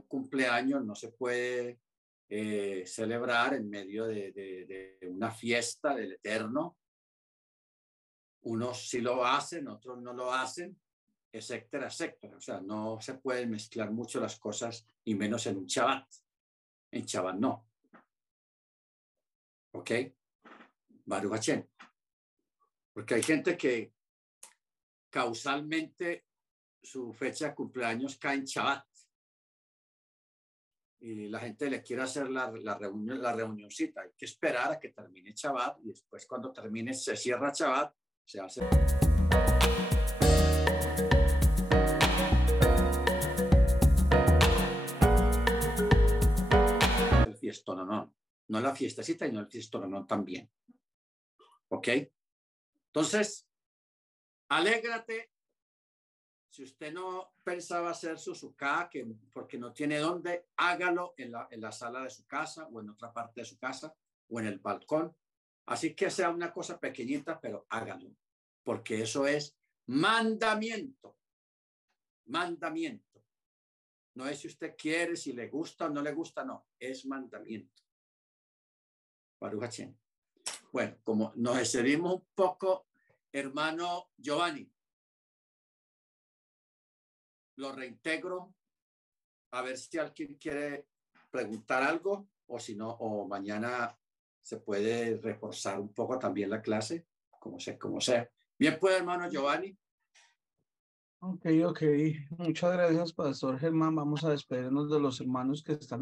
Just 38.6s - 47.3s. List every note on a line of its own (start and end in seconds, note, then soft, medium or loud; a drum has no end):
38.60 39.31 B3 medium
38.60 39.32 A#4 medium
38.60 38.70 B4 medium
38.60 39.32 C#5 medium
38.60 39.33 D#5 medium
38.72 38.98 C#2 loud
38.72 38.86 C#5 medium
38.72 kick medium
38.72 low conga medium
38.72 shaker medium
38.88 shaker medium
39.02 39.41 D#2 medium
39.02 kick medium
39.02 low conga medium
39.02 shaker medium
39.18 high conga medium
39.31 40.02 B3 medium
39.31 40.02 A#4 medium
39.31 39.46 B4 medium
39.31 40.03 C#5 medium
39.31 40.03 D#5 medium
39.31 kick medium
39.31 cross-stick loud
39.31 high conga medium
39.31 shaker medium
39.47 39.73 B1 medium
39.47 shaker medium
39.62 40.05 A#4 medium
39.62 clap loud
39.62 high conga medium
39.62 shaker medium
39.78 high conga medium
39.91 kick medium
39.91 shaker medium
40.07 shaker medium
40.20 41.08 D#2 loud
40.20 41.15 D#3 medium
40.20 41.15 C#4 medium
40.20 41.16 F#4 medium
40.20 40.36 A#4 loud
40.20 40.29 D5 medium
40.20 kick loud
40.20 crash loud
40.20 shaker medium
40.30 41.19 D#5 medium
40.37 high conga medium
40.37 shaker medium
40.53 shaker soft
40.67 40.80 C#5 medium
40.67 cross-stick loud
40.67 high conga medium
40.67 shaker medium
40.81 low conga medium
40.81 shaker medium
40.97 41.10 A#4 medium
40.97 high conga medium
40.97 shaker medium
41.11 41.51 C#2 medium
41.11 41.26 C#5 medium
41.11 kick loud
41.11 cross-stick loud
41.11 low conga medium
41.28 shaker soft
41.42 kick loud
41.42 low conga medium
41.42 shaker medium
41.57 high conga medium
41.57 shaker medium
41.71 42.42 D#3 medium
41.71 42.42 C#4 medium
41.71 42.43 F#4 medium
41.71 41.86 A#4 medium
41.71 42.43 D#5 medium
41.71 kick medium
41.71 cross-stick loud
41.71 high conga medium
41.87 shaker medium
42.02 kick medium
42.02 cross-stick loud
42.02 clap loud
42.02 high conga medium
42.02 shaker medium
42.18 42.30 C#5 medium
42.18 high conga medium
42.18 shaker medium
42.32 42.64 B1 medium
42.48 42.60 A#4 medium
42.48 shaker soft
42.60 43.48 C#2 loud
42.60 43.55 C#3 medium
42.60 43.55 B3 medium
42.60 43.55 F4 medium
42.60 43.56 A#4 medium
42.60 42.75 B4 loud
42.60 43.56 D#5 medium
42.60 kick loud
42.60 shaker medium
42.77 high conga medium
42.77 shaker medium
42.93 shaker soft
43.07 43.20 C#5 medium
43.07 cross-stick loud
43.07 high conga medium
43.07 shaker medium
43.22 low conga medium
43.22 shaker medium
43.37 43.50 B4 medium
43.37 high conga medium
43.37 shaker medium
43.52 43.78 B1 loud
43.52 43.66 C#5 medium
43.52 kick loud
43.52 low conga medium
43.68 shaker soft
43.82 44.21 C#2 loud
43.82 kick medium
43.82 low conga medium
43.82 shaker medium
43.97 high conga medium
43.97 shaker medium
44.11 44.82 C#3 medium
44.11 44.82 B3 medium
44.11 44.83 F4 medium
44.11 44.83 A#4 medium
44.11 44.26 B4 medium
44.11 44.83 D#5 medium
44.11 cross-stick medium
44.11 high conga medium
44.27 44.53 D#2 medium
44.27 shaker medium
44.42 44.85 A#4 medium
44.42 kick medium
44.42 cross-stick loud
44.42 clap loud
44.42 high conga medium
44.42 shaker medium
44.58 high conga medium
44.58 shaker medium
44.88 shaker soft
45.01 45.88 A#1 loud
45.01 45.95 A#3 medium
45.01 45.95 G#4 medium
45.01 45.16 G#4 loud
45.01 45.96 B4 medium
45.01 45.96 D5 medium
45.01 45.96 F#5 medium
45.01 kick loud
45.01 shaker medium
45.17 high conga medium
45.17 shaker medium
45.33 shaker soft
45.47 45.61 A#4 medium
45.47 cross-stick loud
45.47 high conga medium
45.47 shaker medium
45.61 low conga medium
45.61 shaker medium
45.77 45.91 G#4 medium
45.77 high conga medium
45.77 shaker medium
45.91 46.31 G#1 loud
45.91 46.06 A#4 medium
45.91 kick loud
45.91 cross-stick loud
45.91 low conga medium
46.08 shaker soft
46.22 kick medium
46.22 low conga medium
46.22 shaker medium
46.37 high conga medium
46.37 shaker medium
46.51 47.10 A#3 medium
46.51 47.12 G#4 medium
46.51 46.66 G#4 medium
46.51 47.12 B4 medium
46.51 47.12 D5 medium
46.51 47.13 F#5 medium
46.51 kick medium
46.51 cross-stick loud
46.51 high conga medium
46.67 shaker medium
46.82 kick medium
46.82 cross-stick loud
46.82 clap loud
46.82 high conga medium
46.82 shaker medium
46.98 47.10 A#4 medium
46.98 high conga medium
46.98 shaker medium
47.11 47.25 B1 medium
47.11 47.25 B2 medium
47.11 47.25 A#3 medium
47.11 47.19 C#4 medium
47.11 47.25 C#5 medium
47.19 47.25 D#4 medium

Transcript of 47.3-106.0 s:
el fiestón, no, no la fiestecita, no el fiestón también. ¿Ok? Entonces, alégrate si usted no pensaba hacer su suká, que porque no tiene dónde, hágalo en la, en la sala de su casa o en otra parte de su casa o en el balcón. Así que sea una cosa pequeñita, pero hágalo, porque eso es mandamiento. Mandamiento. No es si usted quiere, si le gusta o no le gusta, no, es mandamiento. Bueno, como nos excedimos un poco, hermano Giovanni, lo reintegro a ver si alguien quiere preguntar algo o si no, o mañana se puede reforzar un poco también la clase, como sea, como sea. Bien, pues, hermano Giovanni. Ok, ok. Muchas gracias, Pastor Germán. Vamos a despedirnos de los hermanos que están